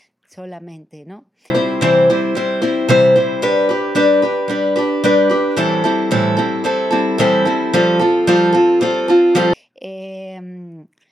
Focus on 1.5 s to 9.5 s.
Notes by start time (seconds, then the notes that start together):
1.54 G3 C4 E4 C5
1.81 C3 E3 G3 C4 E4 C5
2.10 G3 C4 E4 C5
2.35 G3 C4 E4 C5
2.62 G3 C4 E4 C5
2.88 C3 E3 G3 C4 E4 C5
3.16 G3 C4 E4 C5
3.42 G3 D4 G4 B4
3.69 D4 G4 B4
3.95 G3 D4 G4 B4
4.22 D4 G4 B4
4.48 G3 D4 G4 B4
4.76 D4 G4 B4
5.04 G3 D4 G4 B4
5.30 D4 G4 B4
5.56 A2 E3 G3 C4 E4 A4
5.84 G3 C4 E4 A4
6.11 A2 E3 G3 C4 E4 A4
6.37 G3 C4 E4 A4
6.64 G3 C4 E4 A4
6.91 G3 C4 E4 A4
7.18 A2 E3 G3 C4 E4 A4
7.45 G3 C4 E4 A4
7.73 F3 G3 C4 F4 A4
7.99 C4 F4 A4
8.27 F3 G3 C4 F4 A4
8.53 C4 F4 A4
8.81 G3 C4 F4 A4
9.08 C4 F4 A4
9.35 F3 G3 C4 F4 A4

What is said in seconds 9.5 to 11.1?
Em,